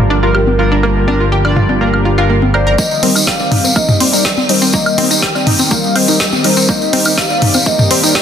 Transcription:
Already playing: analog synth bass G1, analog synth pad D3 F3 G3 A#3 F4, analog polysynth G3 D4 F4 A#4, soft synth lead A#4
0.10 synth pluck D4
0.23 analog polysynth G3 D4 F4 A#4, synth pluck F4
0.35 synth pluck G4, high woodblock
0.47 high conga
0.59 analog polysynth G3 D4 F4 A#4, synth pluck F4
0.72 synth pluck D4
0.83 synth pluck A#3, analog synth pad G4, high woodblock
1.08 analog polysynth G3 D4 F4 A#4, synth pluck D4, high conga
1.20 synth pluck F4
1.32 synth pluck G4
1.45 analog polysynth G3 D4 F4 D5, high woodblock
1.56 synth pluck F4, mid tom
1.69 synth pluck D4, high conga
1.81 analog polysynth G3 D4 F4 A#4, synth pluck A#3
1.94 high woodblock
2.05 synth pluck F4
2.18 analog polysynth G3 D4 F4 A#4, synth pluck F4
2.30 synth pluck A#3
2.42 high conga
2.54 analog polysynth A#3 D#4 G4 C5, synth pluck A#4, soft synth lead D5, high woodblock
2.67 synth pluck A#4
2.78 analog synth pad D#3 G3 A#3 C4 G4, synth pluck A#3, soft synth lead D#5, kick, tambourine
2.91 tambourine
3.03 analog polysynth G3 C4 D#4 A#4, synth pluck C4, open hi-hat, high conga
3.15 synth pluck D#4, tambourine, high woodblock
3.27 synth pluck G4, soft synth lead F5, kick, snare
3.39 analog polysynth G3 C4 D#4 D5, tambourine
3.52 synth pluck D#4, mid tom, open hi-hat
3.64 synth pluck C4, tambourine, high conga
3.76 analog polysynth G3 C4 D#4 A#4, synth pluck A#3, soft synth lead D#5, kick, tambourine, high woodblock
3.89 mid tom, tambourine
4.00 synth pluck C4, soft synth lead D5, open hi-hat
4.13 analog polysynth G3 C4 D#4 A#4, synth pluck D#4, tambourine
4.25 synth pluck G4, kick, snare, tambourine, high woodblock
4.37 tambourine, high conga
4.49 analog polysynth G3 C4 D#4 A#4, synth pluck D#4, soft synth lead C5, open hi-hat
4.62 synth pluck C4, tambourine
4.73 synth pluck A#3, soft synth lead D#5, kick, tambourine
4.86 tambourine, high woodblock
4.98 analog polysynth G3 C4 D#4 A#4, synth pluck C4, open hi-hat, high conga
5.11 synth pluck D#4, tambourine
5.22 synth pluck G4, soft synth lead G5, kick, snare
5.35 analog polysynth G3 C4 D#4 D5, tambourine, high woodblock
5.47 synth pluck D#4, mid tom, open hi-hat
5.59 synth pluck C4, tambourine, high conga
5.71 analog polysynth G3 C4 D#4 A#4, synth pluck A#3, soft synth lead F5, kick, tambourine
5.84 tambourine
5.96 synth pluck C4, soft synth lead D#5, open hi-hat, high woodblock
6.08 analog polysynth G3 C4 D#4 A#4, synth pluck D#4, tambourine
6.20 synth pluck G4, kick, snare, tambourine
6.33 tambourine, high conga
6.44 analog polysynth G3 C4 D#4 A#4, synth pluck D#4, soft synth lead C5, open hi-hat, high woodblock
6.56 synth pluck C4, tambourine
6.68 synth pluck A#3, soft synth lead D#5, kick, tambourine
6.82 tambourine
6.93 analog polysynth G3 C4 D#4 A#4, synth pluck C4, open hi-hat, high conga
7.05 synth pluck D#4, tambourine, high woodblock
7.18 synth pluck G4, soft synth lead F5, kick, snare, tambourine
7.30 analog polysynth G3 C4 D#4 D5, tambourine
7.42 synth pluck D#4, mid tom, open hi-hat
7.54 synth pluck C4, tambourine, high conga, high woodblock
7.66 analog polysynth G3 C4 D#4 A#4, synth pluck A#3, soft synth lead D#5, kick, tambourine
7.79 mid tom, tambourine
7.91 synth pluck C4, soft synth lead D5, open hi-hat
8.03 analog polysynth G3 C4 D#4 A#4, synth pluck D#4, tambourine
8.15 synth pluck G4, kick, snare, tambourine, high woodblock

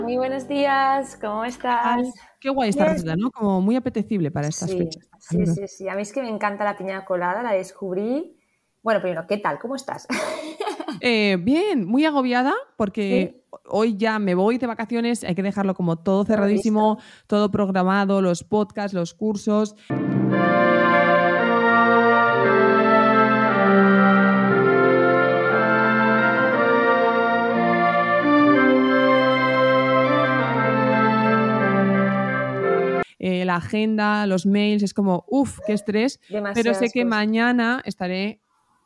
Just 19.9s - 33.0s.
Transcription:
Already playing: double bass section C2, viola section A3, violin section D4 F4
19.91 timpani C3
19.99 timpani C3
20.07 timpani C3
20.13 harp A#2, timpani C3
20.18 harp C4
20.22 timpani C3, harp D4
20.26 french horn section F3, harp A#4
20.31 double bass section A#1, cello section A#2, violin section F4 F5, oboe F4, clarinet C5, viola section D5, flute section C6
21.40 french horn section A#3, oboe A#4, viola section A#4, clarinet A#4, violin section A#4 A#5, flute section D6
21.76 viola section C5
22.10 viola section D5
22.26 harp C3
22.30 harp C4
22.35 harp E4
22.40 cello section C3, harp G4
22.44 double bass section C2, timpani C3, french horn section A3, violin section A4 A5, oboe A4, clarinet C5, viola section E5, flute section E6
22.78 clarinet D5
23.13 clarinet C5
23.47 french horn section G3, violin section G4 G5, oboe G4, clarinet A#4, viola section D5, flute section E6
23.83 viola section C5
24.16 viola section A#4
24.32 harp C3
24.37 harp C4
24.41 harp D4
24.46 harp A4
24.50 timpani C3, french horn section F3, violin section F4 F5, oboe F4, viola section A4, clarinet A4, flute section F6
24.84 viola section C5
25.17 viola section D5
25.50 french horn section A3, viola section E4, violin section A4 A5, oboe A4, clarinet C5
26.18 french horn section A#3, violin section A#4 A#5, oboe A#4
26.35 harp A#2, french horn section C4, violin section C5 C6, oboe C5
26.39 harp C4
26.44 harp D4
26.48 cello section A#2, harp A#4, viola section D5, violin section A#5
26.53 double bass section A#1, french horn section A#3, clarinet A#4, violin section A#4, oboe A#4, flute section D6
26.86 viola section C5
27.19 viola section A#4
27.53 french horn section F3, violin section F4 F5, oboe F4, viola section D5, clarinet D5, flute section D6
28.22 french horn section D4, violin section D5 D6, oboe D5
28.38 harp C3
28.42 harp C4
28.47 harp E4
28.51 harp G4, viola section C5, violin section C6
28.55 double bass section C2, cello section C3, french horn section C4, clarinet C5, oboe C5, violin section C5, flute section E6
28.88 clarinet C5, viola section D5, flute section E6
29.23 clarinet C5, viola section E5, flute section E6
29.58 clarinet C5, flute section E6
29.91 clarinet C5, flute section E6
30.07 french horn section D4, violin section D5 D6, oboe D5
30.23 french horn section C4, violin section C5 C6, oboe C5, clarinet C5, flute section E6
30.40 french horn section A#3, oboe A#4, violin section A#4 A#5
30.57 french horn section A3, violin section A4 A5, oboe A4, viola section C5, clarinet C5, flute section E6
30.92 clarinet C5, viola section E5, flute section E6
31.25 clarinet C5, viola section D5, flute section E6
31.58 french horn section G3, violin section G4 G5, oboe G4, clarinet C5
31.62 flute section E6
31.94 clarinet C5, flute section E6
32.27 clarinet C5, flute section E6
32.44 harp C3
32.49 harp C4
32.58 french horn section F3, violin section F4 F5, harp A4, viola section C5
32.62 double bass section C2, cello section C3, oboe F4, clarinet A4, flute section F6
32.97 clarinet A4, viola section A4, flute section F6

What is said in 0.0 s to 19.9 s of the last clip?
Muy buenos días, ¿cómo estás? Ay, qué guay esta receta, ¿no? Como muy apetecible para estas Sí, fechas. sí, sí, sí. A mí es que me encanta la piña colada, la descubrí. Bueno, primero, ¿qué tal? ¿Cómo estás? Eh, bien, muy agobiada porque hoy ya me voy de vacaciones, hay que dejarlo como todo cerradísimo, todo programado, los podcasts, los cursos,